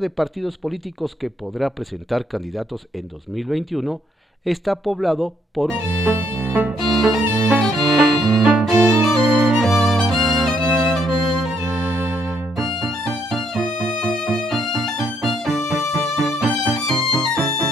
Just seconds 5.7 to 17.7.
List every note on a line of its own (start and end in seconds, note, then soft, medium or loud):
5.71 5.81 A#5 loud
5.80 6.21 F2 medium
5.80 6.52 A4 medium
5.80 6.53 A5 loud
6.05 6.17 A3 medium
6.29 6.70 C2 medium
6.55 6.66 A3 medium
6.77 7.18 D2 loud
6.77 7.15 F4 loud
6.77 7.16 F5 loud
7.03 7.14 A3 loud
7.13 7.24 A#4 loud
7.13 7.28 A#5 loud
7.25 7.66 A2 loud
7.25 7.60 A4 loud
7.25 7.63 A5 loud
7.50 7.61 C#4 loud
7.61 7.73 G4 loud
7.61 7.73 G5 loud
7.73 8.13 D3 loud
7.73 8.43 F4 loud
7.73 8.44 F5 loud
7.98 8.09 D4 loud
8.21 8.61 A2 loud
8.44 8.56 D4 loud
8.68 9.13 A2 loud
8.68 8.90 F4 loud
8.68 9.01 A4 loud
8.68 9.06 A5 loud
8.91 9.18 D#4 loud
9.03 9.18 D5 loud
9.03 9.17 D6 loud
9.16 9.65 A#2 loud
9.16 9.64 D4 loud
9.16 9.51 C5 loud
9.16 9.51 C6 loud
9.52 9.66 A#4 loud
9.52 9.63 A#5 loud
9.62 10.12 G2 loud
9.62 10.12 A#3 loud
9.62 10.01 D5 loud
9.62 9.99 D6 loud
9.99 10.10 G5 loud
9.99 10.05 G6 loud
10.10 10.58 D#2 loud
10.10 10.58 C4 medium
10.10 10.49 F5 loud
10.10 10.49 F6 loud
10.47 10.59 D#5 loud
10.47 10.59 D#6 loud
10.58 11.53 E2 medium
10.58 11.04 C4 medium
10.58 10.98 E5 loud
10.58 10.95 E6 loud
10.96 11.08 D5 medium
10.96 11.01 D6 loud
11.08 11.57 C4 medium
11.08 11.47 C5 medium
11.08 11.45 C6 medium
11.45 11.57 A#4 medium
11.45 11.61 A#5 medium
11.57 12.35 F2 medium
11.57 12.35 C4 medium
11.57 12.31 A4 medium
11.57 12.33 A5 medium
12.57 12.65 A#2 medium
12.57 12.65 D4 medium
12.57 12.92 F5 medium
12.57 12.96 F6 medium
12.82 12.90 A#2 medium
12.82 12.90 D4 medium
12.94 13.08 A5 medium
12.94 13.09 A6 medium
13.06 13.14 A#2 medium
13.06 13.14 D4 medium
13.06 13.33 G5 medium
13.06 13.32 G6 medium
13.31 13.39 A#2 medium
13.31 13.39 D4 medium
13.31 13.54 F5 medium
13.31 13.55 F6 loud
13.55 13.63 A2 medium
13.55 13.63 F4 medium
13.55 14.53 D#5 loud
13.55 14.50 D#6 loud
13.80 13.88 A2 medium
13.80 13.88 F4 medium
14.02 14.11 A2 medium
14.02 14.10 F4 medium
14.26 14.36 A2 medium
14.26 14.34 F4 medium
14.51 14.60 A#2 medium
14.51 14.59 D4 medium
14.51 14.89 F5 loud
14.51 14.90 F6 loud
14.74 14.83 A#2 medium
14.74 14.82 D4 medium
14.88 14.99 A5 medium
14.88 15.02 A6 loud
14.98 15.08 A#2 medium
14.98 15.06 D4 medium
14.98 15.08 G5 medium
14.98 15.23 G6 medium
15.22 15.31 A#2 medium
15.22 15.30 D4 medium
15.22 15.46 F5 loud
15.22 15.31 F6 loud
15.45 15.55 D3 loud
15.45 15.53 D4 medium
15.45 16.40 D5 loud
15.45 16.44 D6 loud
15.70 15.78 D3 medium
15.70 15.78 D4 medium
15.94 16.02 D3 medium
15.94 16.03 D4 medium
16.18 16.26 D3 medium
16.18 16.26 D4 medium
16.42 16.50 A#2 loud
16.42 16.51 D4 medium
16.42 16.78 G5 loud
16.42 16.78 G6 loud
16.66 16.74 A#2 loud
16.66 16.74 D4 medium
16.78 16.91 D6 loud
16.78 16.91 D7 loud
16.88 16.98 C3 medium
16.88 16.96 D#4 medium
16.88 17.27 C6 loud
16.88 17.28 C7 loud
17.13 17.21 C3 medium
17.13 17.21 D#4 medium
17.25 17.38 A#5 loud
17.25 17.37 A#6 loud
17.36 17.46 C#3 loud
17.36 17.45 E4 medium
17.36 17.71 A5 loud
17.36 17.71 A6 loud
17.59 17.70 C#3 medium
17.59 17.67 E4 medium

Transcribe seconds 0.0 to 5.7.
de partidos políticos que podrá presentar candidatos en 2021 está poblado por